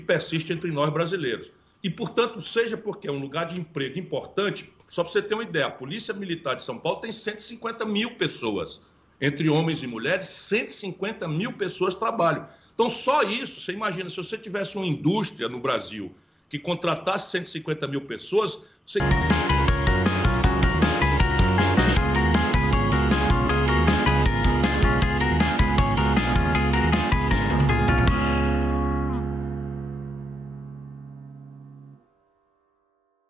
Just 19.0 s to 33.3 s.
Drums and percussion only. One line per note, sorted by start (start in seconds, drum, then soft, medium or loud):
19.11 kick loud
19.11 ride medium
19.30 snare loud
19.30 ride medium
19.50 ride medium
19.68 kick loud
19.68 ride medium
19.87 kick medium
19.87 ride medium
20.06 snare loud
20.06 ride medium
20.25 kick medium
20.25 ride medium
20.43 kick loud
20.43 ride medium
20.62 kick loud
20.62 ride medium
20.82 snare loud
20.82 ride medium
21.01 ride medium
21.20 kick loud
21.20 ride medium
21.39 kick medium
21.39 ride medium
21.59 snare medium
21.77 snare loud
21.87 snare loud
21.96 kick loud
21.96 ride medium
22.14 ride medium
22.34 snare loud
22.34 ride medium
22.54 kick loud
22.54 ride medium
22.73 kick medium
22.73 ride medium
22.91 ride medium
23.11 snare loud
23.11 ride medium
23.30 kick medium
23.30 ride soft
23.49 ride medium
23.67 ride medium
23.88 snare loud
23.88 ride medium
24.07 ride medium
24.26 kick medium
24.26 ride medium
24.44 kick medium
24.44 ride medium
24.63 snare loud
24.63 ride medium
24.83 kick medium
24.83 ride medium
25.02 kick loud
25.02 ride medium
25.20 ride medium
25.40 snare loud
25.40 ride medium
25.59 kick medium
25.59 ride medium
25.78 kick loud
25.78 ride medium
25.97 ride medium
26.17 snare loud
26.17 ride medium
26.36 kick medium
26.36 ride soft
26.55 ride medium
26.73 ride medium
26.93 snare loud
26.93 ride medium
27.12 kick medium
27.12 ride medium
27.31 kick medium
27.31 snare medium
27.50 high tom medium
27.60 high tom medium
27.69 mid tom medium
27.88 floor tom loud
27.98 floor tom loud
28.08 kick loud
28.08 crash medium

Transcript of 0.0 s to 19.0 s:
persiste entre nós brasileiros. E, portanto, seja porque é um lugar de emprego importante, só para você ter uma ideia, a Polícia Militar de São Paulo tem 150 mil pessoas. Entre homens e mulheres, 150 mil pessoas trabalham. Então, só isso, você imagina, se você tivesse uma indústria no Brasil que contratasse 150 mil pessoas, você